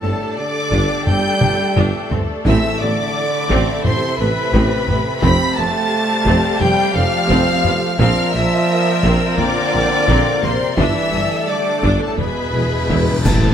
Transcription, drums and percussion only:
0.72 taiko medium
1.07 taiko low-mid medium
1.41 taiko mid medium
1.77 taiko low-mid loud
2.12 taiko low medium
2.46 taiko loud
3.50 taiko medium
3.85 taiko low-mid medium
4.53 taiko medium
4.88 taiko low-mid medium
5.22 taiko loud
6.26 taiko medium
6.61 taiko low-mid medium
7.30 taiko medium
7.65 taiko low-mid medium
7.99 taiko loud
9.03 taiko medium
9.38 taiko low-mid medium
10.08 taiko loud
10.43 taiko low-mid medium
10.78 taiko loud
11.83 taiko medium
12.18 taiko low-mid medium
12.90 taiko medium
13.25 concert bass drum medium
13.25 taiko loud
13.25 crash medium

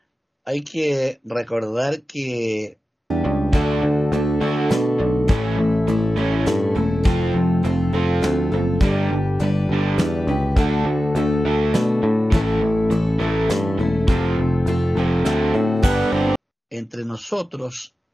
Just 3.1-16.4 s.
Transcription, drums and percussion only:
3.53 kick loud
3.53 closed hi-hat medium
4.13 closed hi-hat medium
4.71 snare medium
4.71 closed hi-hat medium
5.29 kick loud
5.29 closed hi-hat medium
5.88 closed hi-hat medium
6.46 snare medium
6.46 closed hi-hat medium
7.05 kick loud
7.05 closed hi-hat medium
7.65 closed hi-hat medium
8.23 snare medium
8.23 closed hi-hat medium
8.81 kick loud
8.81 closed hi-hat medium
9.40 closed hi-hat medium
9.98 snare medium
9.98 closed hi-hat medium
10.57 kick medium
10.57 closed hi-hat medium
11.15 closed hi-hat medium
11.74 snare medium
11.74 closed hi-hat medium
12.32 kick loud
12.32 closed hi-hat medium
12.91 closed hi-hat medium
13.49 snare medium
13.49 closed hi-hat medium
14.08 kick loud
14.08 closed hi-hat medium
14.66 closed hi-hat medium
15.25 snare medium
15.25 closed hi-hat medium
15.83 kick loud
15.83 crash loud

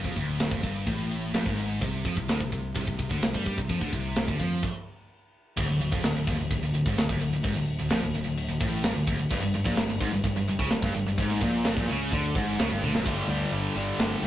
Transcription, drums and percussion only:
0.04 kick medium
0.16 kick medium
0.16 ride medium
0.40 snare loud
0.40 ride loud
0.51 kick loud
0.63 kick medium
0.63 ride medium
0.87 kick loud
0.87 ride medium
1.11 ride medium
1.34 snare loud
1.34 ride loud
1.46 kick loud
1.57 ride medium
1.81 kick loud
1.81 ride loud
2.05 kick medium
2.05 ride medium
2.17 kick medium
2.29 snare loud
2.29 ride medium
2.41 kick loud
2.52 kick medium
2.52 ride medium
2.75 kick loud
2.75 ride medium
2.87 kick medium
2.99 kick medium
2.99 ride medium
3.11 kick medium
3.22 snare loud
3.22 ride medium
3.34 kick loud
3.46 kick medium
3.46 ride medium
3.58 kick medium
3.69 kick loud
3.69 ride medium
3.81 kick medium
3.92 kick medium
3.92 ride medium
4.16 snare loud
4.16 ride medium
4.28 kick loud
4.39 kick medium
4.39 ride medium
4.63 kick loud
4.63 crash medium
5.57 kick loud
5.57 crash loud
5.57 crash medium
5.81 crash medium
5.92 kick loud
6.04 snare loud
6.04 crash medium
6.27 kick loud
6.27 crash medium
6.50 kick medium
6.50 crash medium
6.74 crash medium
6.86 kick loud
6.98 snare loud
6.98 crash medium
7.09 kick loud
7.21 crash medium
7.44 kick loud
7.44 crash medium
7.68 crash medium
7.90 snare loud
7.90 crash medium
8.14 crash medium
8.37 crash medium
8.61 kick loud
8.61 crash medium
8.84 snare loud
8.84 crash medium
9.07 kick loud
9.07 crash medium
9.30 kick loud
9.30 crash loud
9.54 crash medium
9.66 kick loud
9.77 snare loud
9.77 crash medium
10.00 kick loud
10.00 crash medium
10.23 kick medium
10.23 crash medium
10.48 crash medium
10.59 kick loud
10.70 snare loud
10.70 crash medium
10.82 kick loud
10.94 crash medium
11.18 kick loud
11.18 crash medium
11.31 snare soft
11.41 kick loud
11.41 crash medium
11.65 snare loud
11.65 crash medium
11.77 kick loud
11.89 crash medium
12.12 kick loud
12.12 crash medium
12.35 kick loud
12.35 crash medium
12.59 snare loud
12.59 crash medium
12.83 high tom medium
12.95 snare medium
13.06 kick loud
13.06 crash loud
13.29 open hi-hat medium
13.53 open hi-hat medium
13.76 open hi-hat medium
13.99 snare loud
13.99 open hi-hat medium
14.23 snare soft
14.23 open hi-hat medium

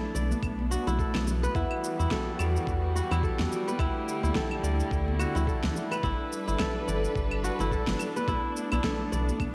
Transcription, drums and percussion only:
0.15 low conga medium
0.15 shaker medium
0.31 high conga medium
0.31 shaker soft
0.43 kick loud
0.43 claves medium
0.43 shaker soft
0.59 high conga medium
0.71 high conga medium
0.71 shaker medium
0.87 muted conga medium
0.87 low conga medium
0.87 shaker soft
0.99 kick loud
0.99 shaker soft
1.15 snare medium
1.15 muted conga soft
1.15 claves medium
1.27 low conga medium
1.27 shaker medium
1.44 shaker soft
1.55 kick loud
1.55 muted conga soft
1.55 shaker soft
1.71 claves medium
1.84 shaker medium
2.00 shaker soft
2.11 kick loud
2.11 snare medium
2.11 shaker soft
2.39 low conga medium
2.39 claves medium
2.39 shaker medium
2.56 shaker soft
2.67 kick loud
2.67 shaker soft
2.96 shaker medium
3.11 low conga medium
3.11 claves medium
3.11 shaker soft
3.23 kick loud
3.23 shaker soft
3.39 snare medium
3.39 high conga soft
3.52 muted conga soft
3.52 shaker medium
3.68 high conga medium
3.68 shaker soft
3.79 kick loud
3.79 muted conga medium
3.79 claves medium
3.79 shaker soft
4.08 shaker medium
4.23 high conga medium
4.23 shaker soft
4.35 kick medium
4.35 snare medium
4.35 shaker soft
4.51 claves medium
4.64 shaker medium
4.80 shaker soft
4.91 kick medium
4.91 shaker soft
5.08 high conga medium
5.20 high conga medium
5.20 claves medium
5.20 shaker medium
5.35 muted conga soft
5.35 low conga medium
5.35 shaker soft
5.47 kick medium
5.47 shaker soft
5.63 snare medium
5.63 muted conga soft
5.74 low conga medium
5.74 shaker medium
5.92 claves medium
5.92 shaker soft
6.03 kick loud
6.03 muted conga medium
6.03 shaker soft
6.32 shaker medium
6.48 shaker soft
6.59 kick loud
6.59 snare medium
6.59 claves medium
6.59 shaker soft
6.88 low conga medium
6.88 shaker medium
7.05 shaker soft
7.15 kick loud
7.15 shaker soft
7.31 claves medium
7.44 shaker medium
7.59 low conga medium
7.59 shaker soft
7.72 kick medium
7.72 shaker soft
7.87 snare medium
7.87 high conga soft
7.99 muted conga soft
7.99 claves medium
7.99 shaker medium
8.16 high conga medium
8.16 shaker soft
8.28 kick loud
8.28 muted conga medium
8.28 shaker soft
8.57 shaker medium
8.72 high conga medium
8.72 claves medium
8.72 shaker soft
8.84 kick medium
8.84 snare medium
8.84 shaker soft
9.13 low conga medium
9.13 shaker medium
9.29 high conga medium
9.29 shaker soft
9.40 kick medium
9.40 muted conga soft
9.40 claves medium
9.40 shaker soft

